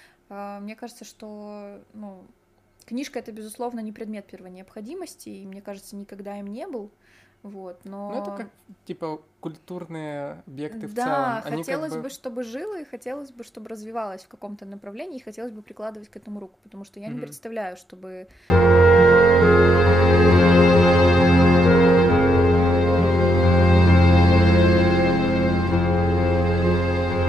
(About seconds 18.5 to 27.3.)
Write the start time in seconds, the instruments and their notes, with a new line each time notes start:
Already playing: harp F3, felt piano G6
18.51 double bass section F1, harp F2, cello section F2, viola section C4 G#4, clarinet A#4, violin section C5
18.97 harp F3
19.41 harp F3, clarinet G#4
19.86 harp F2
20.30 harp F2, clarinet F4
20.75 harp F2
21.20 harp F2
21.65 harp F2, clarinet A#4
22.09 double bass section F1, cello section F2, harp F2, viola section G#3 C4, clarinet G#4, violin section C5
22.53 harp F3
22.98 harp F3, clarinet G4
23.43 harp F2
23.86 harp F2, clarinet E4
24.33 harp F2
24.78 harp F2
25.24 harp F2
25.70 double bass section F1, harp F2, cello section F2, viola section C4 G#4, clarinet E4, violin section C5
26.17 harp F3
26.64 harp F3, clarinet F4
27.10 harp F2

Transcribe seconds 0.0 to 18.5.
А, Мне кажется, что, ну, книжка это, безусловно, не предмет первой необходимости, и, мне кажется, никогда им не был. Вот, но... Ну, это как, типа, культурные объекты в да, целом. Они как хотелось бы- бы, чтобы жило, и хотелось бы, чтобы развивалось в каком-то направлении, и хотелось бы прикладывать к этому руку, потому что я не Мгм. представляю, чтобы